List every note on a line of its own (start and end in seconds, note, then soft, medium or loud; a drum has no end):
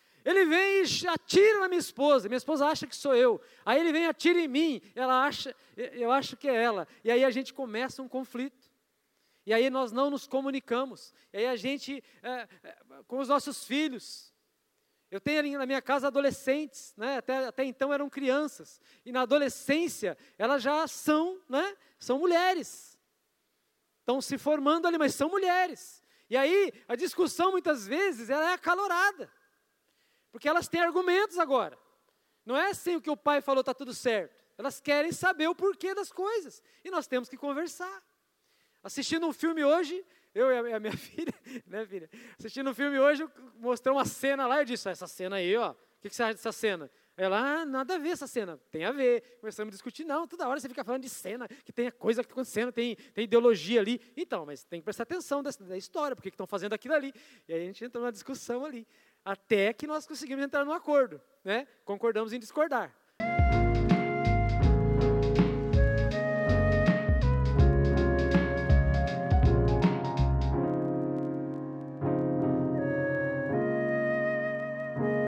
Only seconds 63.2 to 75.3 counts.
63.20 63.49 C#3 medium
63.20 64.58 C#3 medium
63.20 63.51 G#3 medium
63.20 64.59 G#3 medium
63.20 63.52 A#3 medium
63.20 64.59 A#3 medium
63.20 63.54 F4 medium
63.20 64.59 F4 medium
63.20 63.85 F5 loud
63.39 kick medium
63.49 63.84 G#1 medium
63.49 64.54 C#3 medium
63.49 64.54 G#3 medium
63.49 64.55 A#3 medium
63.49 closed hi-hat medium
63.54 64.56 F4 medium
63.75 closed hi-hat soft
63.89 64.59 F5 medium
63.89 snare loud
63.89 closed hi-hat medium
64.25 64.58 G#1 medium
64.25 closed hi-hat medium
64.49 closed hi-hat soft
64.60 65.70 A1 loud
64.60 64.96 C#3 medium
64.60 64.96 A3 medium
64.60 67.56 A3 medium
64.60 67.56 B3 medium
64.60 64.97 B3 medium
64.60 67.56 G#4 medium
64.60 kick loud
64.60 closed hi-hat medium
64.64 64.98 G#4 medium
64.97 66.36 C#3 medium
64.97 66.37 A3 medium
64.97 66.38 B3 medium
64.97 closed hi-hat medium
65.02 66.38 G#4 loud
65.23 closed hi-hat medium
65.35 snare loud
65.35 closed hi-hat medium
65.73 66.06 A1 medium
65.73 66.09 C#5 medium
65.73 kick medium
65.73 closed hi-hat medium
65.98 closed hi-hat soft
66.11 67.24 D#5 loud
66.11 closed hi-hat medium
66.46 66.80 F#1 medium
66.46 67.50 C#3 medium
66.46 67.51 A3 medium
66.46 67.51 B3 medium
66.46 closed hi-hat medium
66.50 67.52 G#4 medium
66.72 closed hi-hat soft
66.86 snare loud
66.86 closed hi-hat medium
67.08 kick medium
67.21 67.54 C2 medium
67.21 67.61 B4 medium
67.21 closed hi-hat medium
67.45 closed hi-hat soft
67.55 67.93 C3 medium
67.55 67.90 C#3 medium
67.55 70.52 F3 medium
67.55 67.92 G#3 medium
67.55 70.52 G#3 medium
67.55 kick loud
67.59 68.66 C#2 loud
67.59 67.94 F4 medium
67.59 69.81 C#5 medium
67.59 closed hi-hat medium
67.85 closed hi-hat soft
67.92 69.33 C3 medium
67.92 69.31 C#3 medium
67.92 69.32 G#3 medium
67.96 69.34 F4 medium
67.96 closed hi-hat medium
68.19 closed hi-hat medium
68.31 snare loud
68.31 closed hi-hat medium
68.57 closed hi-hat soft
68.69 69.02 C#2 medium
68.69 68.92 D#5 medium
68.69 kick medium
68.69 closed hi-hat medium
68.94 69.06 F5 medium
68.94 closed hi-hat soft
69.07 69.30 F5 medium
69.07 closed hi-hat medium
69.30 69.66 F#5 medium
69.30 kick medium
69.30 closed hi-hat soft
69.42 69.76 A#1 medium
69.42 70.48 C3 medium
69.42 70.46 C#3 medium
69.42 70.47 G#3 medium
69.42 kick medium
69.42 closed hi-hat medium
69.47 70.48 F4 medium
69.68 69.80 G#5 medium
69.68 closed hi-hat soft
69.81 70.02 A#5 medium
69.81 snare loud
69.81 closed hi-hat medium
70.04 70.51 A#5 medium
70.04 closed hi-hat soft
70.17 70.51 C2 medium
70.17 closed hi-hat medium
70.41 closed hi-hat soft
70.52 71.91 C#3 medium
70.52 71.92 F3 medium
70.52 71.93 C4 medium
70.57 70.64 C#4 medium
70.63 71.97 D#4 medium
72.01 72.37 C#3 medium
72.01 72.37 F3 medium
72.01 72.38 C4 medium
72.06 72.39 D#4 medium
72.38 73.44 C3 medium
72.38 73.42 C#3 medium
72.38 73.43 F3 medium
72.43 73.45 D#4 medium
72.73 72.80 D#5 medium
72.78 73.54 C#5 medium
73.49 74.88 C#3 medium
73.49 74.88 G#3 medium
73.49 74.89 A#3 medium
73.53 74.90 F4 medium
73.53 75.00 D#5 loud
74.96 75.27 C#3 medium
74.96 75.27 G#3 medium
74.96 75.27 A#3 medium
75.00 75.27 G#4 medium
75.00 75.27 D#5 medium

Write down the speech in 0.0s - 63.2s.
Ele vem e atira na minha esposa. Minha esposa acha que sou eu. Aí ele vem e atira em mim. Ela acha, eu acho que é ela. E aí a gente começa um conflito e aí nós não nos comunicamos, e aí a gente, é, é, com os nossos filhos, eu tenho ali na minha casa adolescentes, né? até, até então eram crianças, e na adolescência elas já são, né? são mulheres, estão se formando ali, mas são mulheres, e aí a discussão muitas vezes ela é acalorada, porque elas têm argumentos agora, não é assim o que o pai falou está tudo certo, elas querem saber o porquê das coisas, e nós temos que conversar. Assistindo um filme hoje, eu e a minha filha, né, filha? Assistindo um filme hoje, mostrou uma cena lá, eu disse, essa cena aí, ó, o que, que você acha dessa cena? Ela, ah, nada a ver essa cena. Tem a ver. Começamos a discutir. Não, toda hora você fica falando de cena, que tem coisa que está acontecendo, tem, tem ideologia ali. Então, mas tem que prestar atenção dessa, da história, porque estão fazendo aquilo ali. E aí a gente entrou numa discussão ali. Até que nós conseguimos entrar num acordo. Né? Concordamos em discordar.